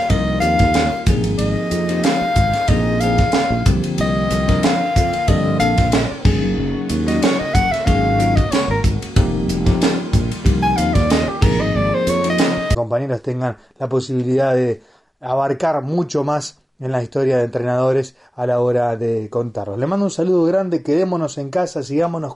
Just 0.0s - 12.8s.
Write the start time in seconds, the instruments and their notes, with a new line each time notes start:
Already playing: analog synth pad D#3 G3 A#3 F4, soprano saxophone F5
0.10 fretless electric bass C2, tine electric piano F3 A#3 C4 D#4 A#4, soprano saxophone D#5, kick, ride
0.41 fretless electric bass D#2, tine electric piano F3 A#3 C4 D#4 G4, soprano saxophone F5, hi-hat pedal, ride
0.59 fretless electric bass D#2, tine electric piano D#4 G4, kick, snare, ride
0.74 snare, ride
0.92 muted fretless electric bass stroke
1.05 fretless electric bass A#1, analog synth pad C3 G#3 A#3 D#4, tine electric piano F3 A#3 C4 D#4 G#4, kick, hi-hat pedal, ride
1.24 fretless electric bass G#1, ride
1.38 fretless electric bass G#1, soprano saxophone D#5, ride
1.71 fretless electric bass F2, hi-hat pedal, ride
1.89 tine electric piano F3 A#3 C4 D#4 G4, ride
2.04 soprano saxophone F5, snare, ride
2.21 tine electric piano D#4 G4, muted fretless electric bass stroke
2.36 fretless electric bass G#1, kick, hi-hat pedal, ride
2.53 muted fretless electric bass stroke, snare, ride
2.68 fretless electric bass A#1, tine electric piano F3 A#3 C4 D#4 G#4, soprano saxophone D#5, kick, ride
3.00 tine electric piano F3 A#3 C4 D#4 G#4, soprano saxophone F5, hi-hat pedal, ride
3.18 tine electric piano D#4 G#4, kick, snare, ride
3.32 muted fretless electric bass stroke, snare, ride
3.50 fretless electric bass A#1
3.65 fretless electric bass C2, analog synth pad D3 C4 F4, tine electric piano D3 F3 A#3 C4 G4, kick, hi-hat pedal, ride
3.84 ride
3.98 fretless electric bass C2, soprano saxophone D#5, ride
4.30 fretless electric bass C2, hi-hat pedal, ride
4.48 tine electric piano F3 A#3 C4 D4 A#4, kick, snare, ride
4.63 soprano saxophone F5, snare, ride
4.80 tine electric piano D4 G4
4.96 fretless electric bass F2, kick, hi-hat pedal, ride
5.13 muted fretless electric bass stroke, ride
5.27 fretless electric bass G2, tine electric piano D3 F3 A#3 C4 A4, soprano saxophone D#5, kick, ride
5.60 fretless electric bass A#1, tine electric piano F3 A#3 C4 D4 A4, soprano saxophone F5, hi-hat pedal, ride
5.78 fretless electric bass A#1, tine electric piano D4 A#4, kick, snare, ride
5.92 snare, ride
6.12 muted fretless electric bass stroke
6.25 fretless electric bass G#1, analog synth pad C#3 G#3 F#4, tine electric piano F#3 A#3 C#4 D#4 G#4, kick, crash
6.44 fretless electric bass F#1
6.58 fretless electric bass F#1
6.89 fretless electric bass D#2, hi-hat pedal, ride
7.07 tine electric piano F#3 A#3 C#4 D#4 F#4, soprano saxophone D#5, snare, ride
7.22 soprano saxophone C#5, snare, ride
7.39 tine electric piano D#4 A#4, soprano saxophone D#5, muted fretless electric bass stroke
7.54 fretless electric bass F#1, soprano saxophone F#5, kick, hi-hat pedal, ride
7.72 soprano saxophone E5, muted fretless electric bass stroke, snare, ride
7.85 fretless electric bass G#1, tine electric piano F#3 A#3 C#4 D#4 G#4, soprano saxophone F5, kick, ride
8.19 tine electric piano F#3 A#3 C#4 D#4 F4, hi-hat pedal, ride
8.36 tine electric piano D#4 F#4, soprano saxophone D#5, kick, ride
8.51 soprano saxophone C#5, muted fretless electric bass stroke, snare, ride
8.68 fretless electric bass G#1, soprano saxophone A#4
8.84 fretless electric bass G#1, kick, hi-hat pedal, ride
9.02 muted fretless electric bass stroke, ride
9.14 fretless electric bass F1, analog synth pad D#3 G3 F4, tine electric piano F3 A#3 C4 D#4 G4, kick, ride
9.48 fretless electric bass F1, hi-hat pedal, ride
9.66 tine electric piano F3 A#3 C4 D#4 G4, kick, snare, ride
9.82 snare, ride
9.99 tine electric piano D#4 A#4
10.13 fretless electric bass A#1, kick, hi-hat pedal, ride
10.31 muted fretless electric bass stroke, ride
10.44 fretless electric bass C2, tine electric piano F3 A#3 C4 D#4 G4, kick, ride
10.63 soprano saxophone G#5
10.77 fretless electric bass D#2, tine electric piano F3 A#3 C4 D#4 A#4, soprano saxophone F5, hi-hat pedal, ride
10.94 fretless electric bass D#2, tine electric piano D#4 G4, soprano saxophone D5, kick, snare, ride
11.10 soprano saxophone D#5, snare, ride
11.28 soprano saxophone G4, muted fretless electric bass stroke
11.41 fretless electric bass A#1, analog synth pad C3 G#3 D#4, tine electric piano F3 A#3 C4 D#4 G#4, soprano saxophone A#4, kick, crash
11.61 fretless electric bass G#1, soprano saxophone D#5
11.75 fretless electric bass G#1, soprano saxophone D5
11.94 soprano saxophone C5
12.07 fretless electric bass F2, soprano saxophone C#5, hi-hat pedal, ride
12.24 tine electric piano F3 A#3 C4 D#4 F4, ride
12.30 soprano saxophone D#5
12.38 snare, ride
12.57 tine electric piano D#4 A#4, muted fretless electric bass stroke
12.70 fretless electric bass G#1, kick, hi-hat pedal, ride